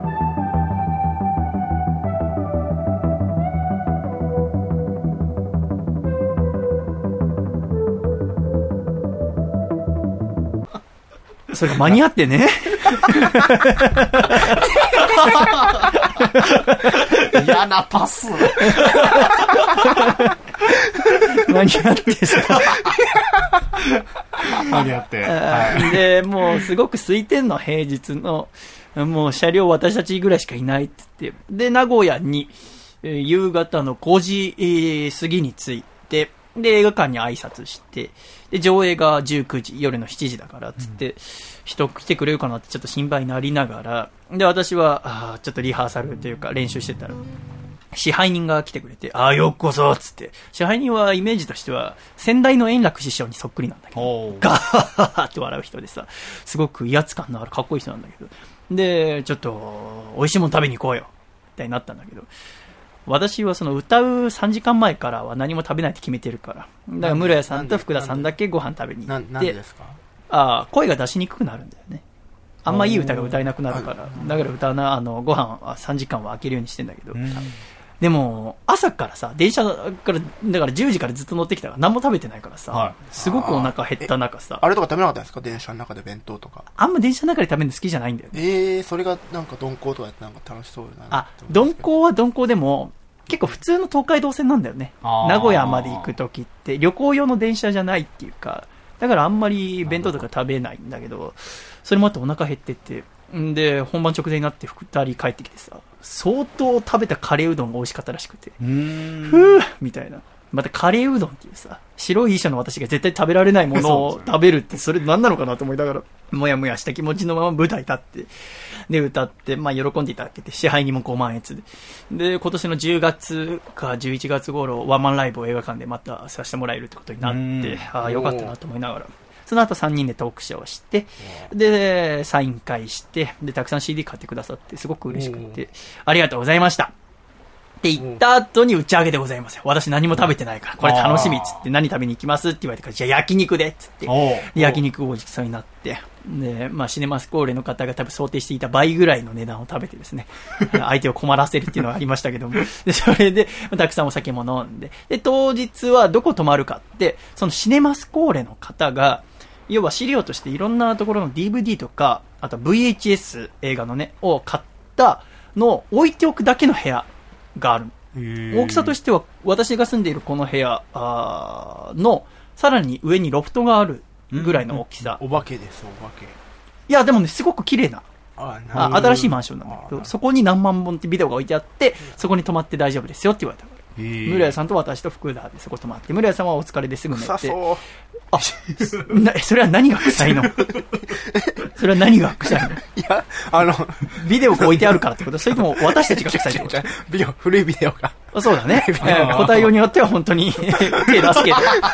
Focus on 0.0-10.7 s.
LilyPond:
<<
  \new Staff \with { instrumentName = "Analog synth lead" } { \time 4/4 \key e \minor \tempo 4 = 90 a''8 g''4. fis''4 e''8 d''8 | e''4 fis''4 b'4 r4 | r4 c''8 b'4 r4 a'8 | b'8 c''8 b'8 d''8 e''4. r8 | }
  \new Staff \with { instrumentName = "Synth arpeggio sound" } { \clef bass \time 4/4 \key e \minor e,16 e,16 g,16 e,16 g,16 e,16 e,16 g,16 e,16 g,16 e,16 e,16 g,16 e,16 g,16 e,16 | e,16 g,16 e,16 g,16 e,16 e,16 g,16 e,16 g,16 e,16 e,16 g,16 e,16 g,16 e,16 e,16 | g,16 e,16 g,16 e,16 e,16 g,16 e,16 g,16 e,16 e,16 g,16 e,16 g,16 e,16 e,16 g,16 | e,16 g,16 e,16 e,16 g,16 e,16 g,16 e,16 e,16 g,16 e16 e,16 g,16 a,16 e,16 a,16 | }
>>